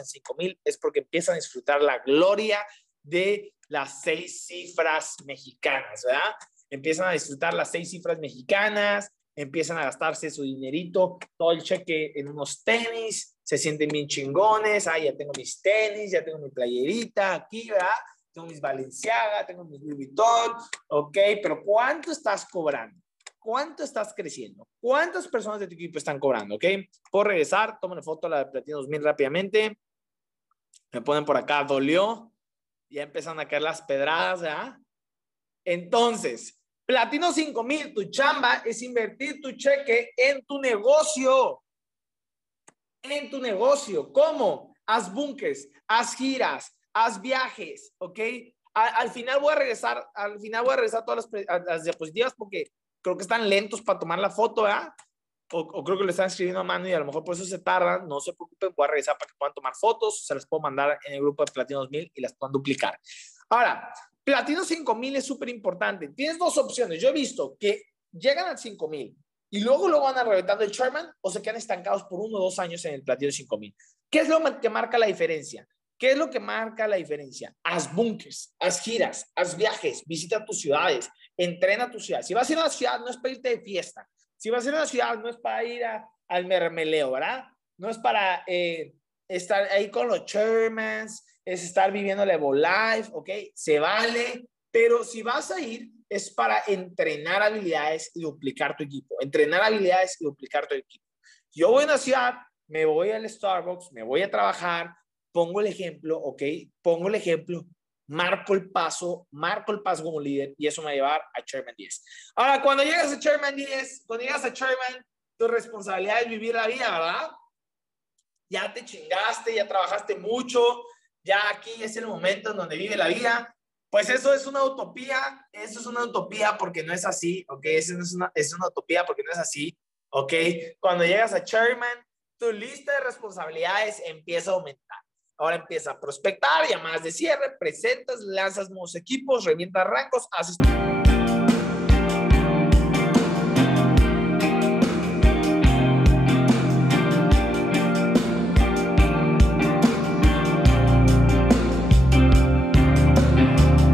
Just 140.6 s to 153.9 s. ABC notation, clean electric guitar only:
X:1
M:4/4
L:1/16
Q:1/4=72
K:Bb
V:1 name="Clean electric guitar"
[F,B,DG]2 [F,B,DG]4 [F,B,DG]2 [E,F,B,DG]3 [E,F,B,DG]3 [C,F,B,EG]2 | [F,B,EG]2 [F,B,EG]4 [F,B,EG]2 [C,F,B,EG]3 [C,F,B,EG]3 [E,F,B,DG]2 | [F,B,DG]2 [F,B,DG]4 [F,B,DG]2 [E,F,B,DG]3 [E,F,B,DG]3 [E,F,B,DG]2 | [B,,D,F,CDG]3 [F,CDG]4 [F,CDG]3 [B,,D,F,CDG]3 [B,,D,F,CDG]3 |]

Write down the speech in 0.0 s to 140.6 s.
en 5000 es porque empiezan a disfrutar la gloria de las seis cifras mexicanas, ¿verdad? Empiezan a disfrutar las seis cifras mexicanas, empiezan a gastarse su dinerito, todo el cheque en unos tenis, se sienten bien chingones, ah, ya tengo mis tenis, ya tengo mi playerita aquí, ¿verdad? Tengo mis Balenciaga, tengo mis Louis Vuitton, ok, pero ¿cuánto estás cobrando? ¿Cuánto estás creciendo? ¿Cuántas personas de tu equipo están cobrando? ¿Ok? Puedo regresar, tomo una foto a la de Platino 2000 rápidamente. Me ponen por acá, dolió ya empiezan a caer las pedradas, ¿ya? Entonces, Platino 5000, tu chamba es invertir tu cheque en tu negocio. En tu negocio. ¿Cómo? Haz bunkers, haz giras, haz viajes, ¿ok? Al, final voy a regresar, al final voy a regresar todas las, las diapositivas porque creo que están lentos para tomar la foto, ¿verdad? o, creo que le están escribiendo a mano y a lo mejor por eso se tardan, no se preocupen, voy a revisar para que puedan tomar fotos, se las puedo mandar en el grupo de Platino 2000 y las puedan duplicar. Ahora, Platino 5000 es súper importante. Tienes dos opciones. Yo he visto que llegan al 5000 y luego lo van a reventando el chairman o se quedan estancados por uno o dos años en el Platino 5000. ¿Qué es lo que marca la diferencia? ¿Qué es lo que marca la diferencia? Haz bunkers, haz giras, haz viajes, visita tus ciudades, entrena tu ciudad. Si vas a ir a una ciudad, no es para irte de fiesta, si vas a ir a una ciudad, no es para ir al mermeleo, ¿verdad? No es para eh, estar ahí con los chairmans, es estar viviendo la Evo Life, ¿ok? Se vale, pero si vas a ir, es para entrenar habilidades y duplicar tu equipo. Entrenar habilidades y duplicar tu equipo. Yo voy a una ciudad, me voy al Starbucks, me voy a trabajar, pongo el ejemplo, ¿ok? Pongo el ejemplo, marco el paso, marco el paso como líder y eso me va a llevar a Chairman 10. Ahora, cuando llegas a Chairman 10, cuando llegas a Chairman, tu responsabilidad es vivir la vida, ¿verdad? Ya te chingaste, ya trabajaste mucho, ya aquí es el momento en donde vive la vida. Pues eso es una utopía, eso es una utopía porque no es así, ¿ok? Eso es una, es una utopía porque no es así, ¿ok? Cuando llegas a Chairman, tu lista de responsabilidades empieza a aumentar. Ahora empieza a prospectar, llamadas de cierre, presentas, lanzas nuevos equipos, revientas rangos, haces